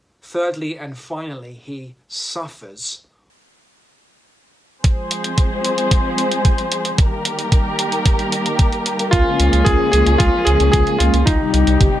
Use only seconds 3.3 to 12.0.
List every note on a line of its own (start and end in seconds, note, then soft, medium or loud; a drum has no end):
4.84 6.96 F3 medium
4.84 6.96 G#3 medium
4.84 6.96 C4 medium
4.84 6.96 G#4 medium
4.84 6.96 C5 medium
4.84 kick loud
4.84 closed hi-hat medium
5.11 closed hi-hat medium
5.24 closed hi-hat soft
5.38 kick loud
5.38 closed hi-hat medium
5.65 closed hi-hat medium
5.78 closed hi-hat medium
5.91 kick loud
5.91 closed hi-hat medium
6.18 closed hi-hat medium
6.32 closed hi-hat soft
6.45 kick loud
6.45 closed hi-hat medium
6.58 closed hi-hat soft
6.72 closed hi-hat medium
6.85 closed hi-hat soft
6.98 9.11 D#3 medium
6.98 9.11 G3 medium
6.98 11.23 A#3 medium
6.98 9.11 G4 medium
6.98 9.11 A#4 medium
6.98 kick loud
6.98 closed hi-hat medium
7.25 closed hi-hat medium
7.39 closed hi-hat soft
7.52 kick loud
7.52 closed hi-hat medium
7.79 closed hi-hat medium
7.92 closed hi-hat soft
8.06 kick loud
8.06 closed hi-hat medium
8.19 closed hi-hat soft
8.32 closed hi-hat medium
8.46 closed hi-hat medium
8.59 kick loud
8.59 closed hi-hat medium
8.72 closed hi-hat soft
8.86 closed hi-hat medium
8.99 closed hi-hat medium
9.11 9.23 C#2 loud
9.11 11.25 F3 medium
9.11 11.25 G#3 medium
9.11 11.25 C#4 medium
9.11 9.67 F4 medium
9.11 11.25 G#4 medium
9.11 kick loud
9.11 closed hi-hat medium
9.26 9.38 C#3 medium
9.26 9.38 G#3 medium
9.26 9.38 A#3 medium
9.26 9.37 C#4 medium
9.26 9.38 F4 loud
9.39 9.49 C#2 medium
9.39 9.90 C#3 medium
9.39 9.90 G#3 medium
9.39 9.90 A#3 medium
9.39 9.90 C#4 medium
9.39 9.90 F4 loud
9.39 closed hi-hat medium
9.53 9.63 C#2 medium
9.53 closed hi-hat soft
9.65 9.76 C#2 loud
9.65 9.90 G#4 loud
9.65 kick loud
9.65 closed hi-hat medium
9.92 10.03 C#2 medium
9.92 10.17 C#3 medium
9.92 10.17 G#3 medium
9.92 10.17 A#3 medium
9.92 10.17 C#4 medium
9.92 10.17 F4 medium
9.92 10.20 G#4 loud
9.92 closed hi-hat medium
10.06 10.16 C#2 medium
10.06 closed hi-hat soft
10.18 10.30 C#2 loud
10.18 10.47 F4 medium
10.18 kick loud
10.18 closed hi-hat medium
10.45 10.56 C#2 medium
10.45 10.97 C#3 medium
10.45 10.97 G#3 medium
10.45 10.97 A#3 medium
10.45 10.97 C#4 medium
10.45 10.97 F4 medium
10.45 10.70 G#4 medium
10.45 closed hi-hat medium
10.60 10.70 C#2 medium
10.60 closed hi-hat soft
10.72 10.83 C#2 loud
10.72 11.00 G#4 loud
10.72 kick loud
10.72 closed hi-hat medium
10.87 closed hi-hat soft
10.98 11.10 C#2 medium
10.98 11.24 G#3 medium
10.98 11.24 A#3 medium
10.98 11.24 C#4 medium
10.98 11.27 F4 medium
10.98 11.24 F4 loud
10.98 closed hi-hat medium
11.14 11.23 C#2 medium
11.14 closed hi-hat soft
11.26 11.37 C2 medium
11.26 12.00 C3 medium
11.26 12.00 D#3 medium
11.26 12.00 G3 medium
11.26 11.76 D#4 medium
11.26 12.00 D#4 medium
11.26 12.00 G4 medium
11.26 kick loud
11.26 closed hi-hat medium
11.40 11.52 C3 medium
11.40 11.52 G3 medium
11.40 11.52 C4 medium
11.40 11.52 D#4 medium
11.40 11.52 G4 loud
11.54 11.64 C2 medium
11.54 12.00 C3 medium
11.54 12.00 G3 medium
11.54 12.00 C4 medium
11.54 12.00 D#4 medium
11.54 12.00 G4 loud
11.54 closed hi-hat medium
11.67 11.77 C2 medium
11.67 closed hi-hat soft
11.81 11.90 G1 loud
11.81 kick loud
11.81 closed hi-hat medium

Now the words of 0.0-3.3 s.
Thirdly and finally, He suffers